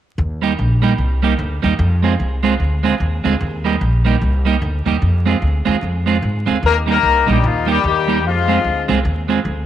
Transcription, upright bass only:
0.18 0.52 D#2 loud
0.59 0.93 A#1 medium
0.98 1.33 C2 medium
1.39 1.60 D2 loud
1.64 1.77 D#2 medium
1.79 2.13 F2 loud
2.20 2.54 C2 medium
2.60 2.94 D2 medium
3.00 3.21 D#2 loud
3.25 3.38 D2 medium
3.41 3.75 D#2 loud
3.81 4.15 A#1 medium
4.21 4.55 C2 medium
4.62 4.82 D2 loud
4.86 4.99 D#2 medium
5.02 5.36 F2 loud
5.42 5.63 D2 loud
5.67 5.80 D#2 medium
5.82 6.16 F2 medium
6.22 6.43 G#2 loud
6.47 6.60 D2 medium
6.63 6.97 D#2 loud
7.03 7.24 C2 medium
7.28 7.41 A#1 medium
7.44 7.77 D#2 loud
7.84 8.25 D#2 medium
8.25 8.58 F2 loud
8.64 8.85 D2 medium
8.89 9.02 C2 medium
9.05 9.39 D#2 loud
9.45 9.65 D2 loud

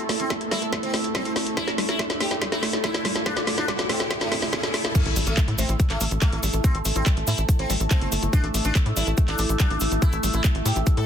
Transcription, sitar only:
0.20 0.33 C4 loud
0.51 0.65 E4 medium
0.83 0.96 C4 loud
1.15 1.32 C4 medium
1.57 1.70 E4 loud
1.89 2.02 E4 medium
2.20 2.34 G4 medium
2.52 2.65 E4 medium
2.84 3.01 E4 medium
3.26 3.39 D4 loud
3.58 3.71 D4 loud
3.89 4.03 C4 loud
4.21 4.34 A3 loud
4.53 4.70 A3 loud
4.95 5.08 A3 loud
5.27 5.40 A3 medium
5.58 5.72 C4 medium
5.90 6.03 A3 medium
6.22 6.39 A3 loud
6.64 6.77 C4 loud
6.96 7.09 C4 medium
7.27 7.41 E4 medium
7.59 7.72 C4 medium
7.91 8.08 C4 medium
8.33 8.46 D4 loud
8.65 8.78 D4 loud
8.97 9.10 E4 medium
9.28 9.41 D4 loud
9.60 9.77 D4 medium
10.02 10.15 E4 loud
10.34 10.47 E4 loud
10.66 10.79 G4 loud
10.97 11.06 A4 medium

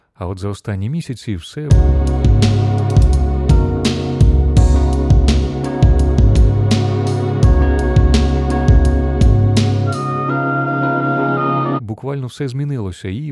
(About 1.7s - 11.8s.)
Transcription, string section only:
1.70 4.54 C#3 medium
1.70 4.54 G#3 medium
1.70 4.53 B3 medium
1.70 4.53 F#4 medium
4.56 10.24 C#3 medium
4.56 10.25 G#3 medium
4.56 10.24 B3 medium
4.56 10.25 F#4 medium
10.28 11.79 C#3 medium
10.28 11.79 F3 medium
10.28 11.79 B3 medium
10.28 11.79 D#4 medium

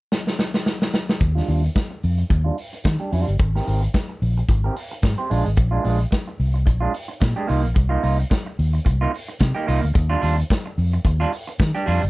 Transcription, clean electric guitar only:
1.20 muted clean electric guitar stroke soft
1.35 1.46 G3 medium
1.35 1.47 D4 medium
1.35 1.48 F4 medium
1.48 1.61 G3 medium
1.48 1.61 D4 medium
1.48 1.62 F4 medium
1.64 muted clean electric guitar stroke soft
1.75 muted clean electric guitar stroke soft
1.90 muted clean electric guitar stroke soft
2.18 muted clean electric guitar stroke soft
2.30 muted clean electric guitar stroke soft
2.44 2.55 G3 medium
2.44 2.56 D4 medium
2.44 2.57 F4 medium
2.56 muted clean electric guitar stroke soft
2.73 muted clean electric guitar stroke soft
2.84 muted clean electric guitar stroke soft
3.00 3.11 G3 soft
3.00 3.11 D4 medium
3.00 3.10 G4 medium
3.12 3.33 G3 medium
3.12 3.27 D4 medium
3.12 3.25 F4 medium
3.27 muted clean electric guitar stroke soft
3.39 muted clean electric guitar stroke soft
3.55 3.65 C4 medium
3.55 3.67 G4 medium
3.55 3.68 A#4 medium
3.67 3.80 C4 medium
3.67 3.81 G4 medium
3.67 3.81 A#4 medium
3.82 muted clean electric guitar stroke soft
3.94 muted clean electric guitar stroke soft
4.09 muted clean electric guitar stroke soft
4.38 muted clean electric guitar stroke soft
4.50 muted clean electric guitar stroke soft
4.64 4.75 C4 medium
4.64 4.75 G4 medium
4.64 4.76 A#4 medium
4.76 muted clean electric guitar stroke soft
4.91 muted clean electric guitar stroke soft
5.03 muted clean electric guitar stroke soft
5.18 5.30 C4 soft
5.18 5.29 G4 medium
5.18 5.29 C5 medium
5.30 5.47 G#3 medium
5.30 5.45 D4 medium
5.30 5.44 F4 medium
5.45 muted clean electric guitar stroke soft
5.57 muted clean electric guitar stroke soft
5.71 5.82 G#3 medium
5.71 5.83 D4 medium
5.71 5.84 F4 medium
5.84 5.98 G#3 medium
5.84 5.98 D4 medium
5.84 5.98 F4 medium
5.99 muted clean electric guitar stroke soft
6.11 muted clean electric guitar stroke soft
6.28 muted clean electric guitar stroke soft
6.54 muted clean electric guitar stroke soft
6.66 muted clean electric guitar stroke soft
6.81 6.92 G#3 medium
6.81 6.93 D4 medium
6.81 6.93 F4 medium
7.08 muted clean electric guitar stroke medium
7.20 muted clean electric guitar stroke soft
7.36 7.47 G#3 soft
7.36 7.48 D4 medium
7.36 7.47 G4 medium
7.47 7.65 A#3 medium
7.47 7.63 D#4 medium
7.47 7.61 F4 medium
7.62 muted clean electric guitar stroke soft
7.74 muted clean electric guitar stroke soft
7.89 8.02 A#3 medium
7.89 8.03 D#4 medium
7.89 8.03 F4 medium
8.03 8.17 A#3 soft
8.03 8.17 D#4 medium
8.03 8.17 F4 medium
8.18 muted clean electric guitar stroke soft
8.30 muted clean electric guitar stroke soft
8.46 muted clean electric guitar stroke soft
8.73 muted clean electric guitar stroke soft
8.85 muted clean electric guitar stroke soft
9.01 9.11 A#3 medium
9.01 9.12 D#4 medium
9.01 9.12 F4 medium
9.28 muted clean electric guitar stroke soft
9.40 muted clean electric guitar stroke soft
9.55 9.65 A#3 medium
9.55 9.66 D#4 medium
9.55 9.66 G4 medium
9.67 9.84 A#3 medium
9.67 9.81 D#4 medium
9.67 9.81 F4 medium
9.82 muted clean electric guitar stroke soft
9.94 muted clean electric guitar stroke soft
10.10 10.20 G3 medium
10.10 10.21 D4 medium
10.10 10.21 F4 medium
10.21 10.35 G3 medium
10.21 10.36 D4 medium
10.21 10.35 F4 medium
10.37 muted clean electric guitar stroke soft
10.50 muted clean electric guitar stroke soft
10.66 muted clean electric guitar stroke soft
10.93 muted clean electric guitar stroke soft
11.05 muted clean electric guitar stroke soft
11.20 11.31 G3 medium
11.20 11.31 D4 medium
11.20 11.32 F4 medium
11.47 muted clean electric guitar stroke soft
11.60 muted clean electric guitar stroke soft
11.75 11.85 G3 soft
11.75 11.85 D4 medium
11.75 11.85 G4 medium
11.86 12.03 G3 medium
11.86 12.02 D4 medium
11.86 12.01 F4 medium
12.02 muted clean electric guitar stroke soft

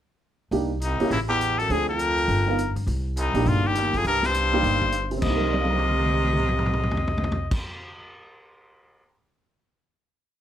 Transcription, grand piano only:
0.51 0.68 A#3 medium
0.51 0.69 D4 medium
0.51 0.69 D#4 soft
0.51 0.69 G4 medium
1.00 1.10 A#3 medium
1.00 1.10 C#4 medium
1.00 1.10 E4 medium
1.00 1.11 G4 medium
1.70 1.87 C4 soft
1.70 1.87 D4 soft
1.70 1.87 F4 soft
1.70 1.87 G#4 medium
2.47 2.57 B3 medium
2.47 2.57 D#4 medium
2.47 2.58 F4 medium
2.47 2.58 A#4 medium
3.34 3.73 A#3 medium
3.34 3.73 D4 medium
3.34 3.73 D#4 medium
3.34 3.74 G4 medium
4.52 4.91 A#3 medium
4.52 4.91 D4 medium
4.52 4.91 D#4 medium
4.52 4.91 G4 medium
5.11 7.51 C3 medium
5.17 7.54 C4 medium
5.24 7.57 A#3 medium
5.30 7.60 D#4 medium
5.37 7.64 A#4 medium
5.53 7.53 D5 soft
5.61 7.57 F5 soft
5.69 7.61 A#5 soft
5.78 7.66 D6 soft
5.88 7.71 F6 soft
5.99 7.76 A#6 soft
6.10 7.82 D7 soft

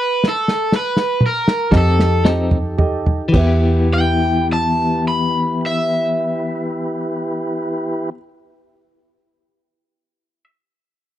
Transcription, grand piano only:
1.71 2.11 G4 medium
1.71 2.11 A4 medium
1.71 2.12 D#5 medium
2.25 2.65 G4 medium
2.25 2.65 A4 soft
2.25 2.66 D#5 medium
2.78 3.20 G4 medium
2.78 3.20 A4 medium
2.78 3.20 D#5 medium
3.32 8.10 G4 medium
3.32 8.13 B4 medium
3.37 8.15 E5 medium

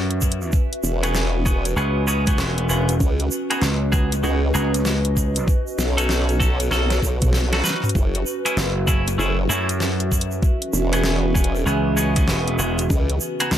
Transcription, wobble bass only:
0.83 1.75 E1 medium
3.00 3.29 C#2 medium
4.24 4.53 C#2 loud
5.78 6.69 B1 medium
6.71 7.01 B1 loud
7.02 7.62 B1 medium
7.95 8.24 F#1 loud
9.18 9.48 F#1 loud
10.73 11.64 E1 medium
12.90 13.19 C#2 medium

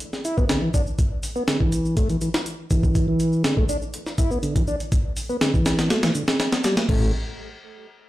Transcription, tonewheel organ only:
0.25 0.37 E4 medium
0.37 0.45 B3 loud
0.49 0.61 D3 medium
0.62 0.70 E3 loud
0.74 0.82 D4 medium
1.36 1.43 B3 loud
1.48 1.59 D3 medium
1.60 1.96 E3 medium
1.97 2.08 A3 medium
2.10 2.17 E3 medium
2.21 2.30 E3 medium
2.71 3.07 E3 medium
3.08 3.43 E3 loud
3.44 3.56 D3 medium
3.57 3.65 A3 medium
3.69 3.77 D4 medium
4.18 4.30 E4 medium
4.31 4.39 B3 loud
4.43 4.54 D3 medium
4.56 4.63 E3 loud
4.68 4.76 D4 medium
5.29 5.37 B3 loud
5.41 5.53 D3 medium
5.54 5.89 E3 medium
5.90 6.02 A3 medium
6.03 6.11 E3 medium
6.15 6.23 D3 medium
6.64 6.76 G3 loud
6.89 7.12 A3 medium

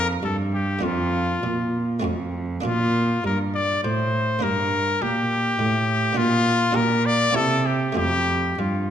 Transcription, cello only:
0.00 0.22 F2 medium
0.23 0.82 G2 medium
0.84 1.42 F2 medium
1.43 2.05 A#2 medium
2.04 2.65 F2 medium
2.65 3.24 A#2 medium
3.25 3.83 G2 medium
3.85 4.43 A2 medium
4.44 5.01 G2 medium
5.03 5.59 A#2 medium
5.60 6.17 A2 medium
6.18 6.75 A#2 medium
6.76 7.34 A#2 medium
7.36 7.96 C3 medium
7.97 8.58 F2 medium
8.59 8.90 G2 medium

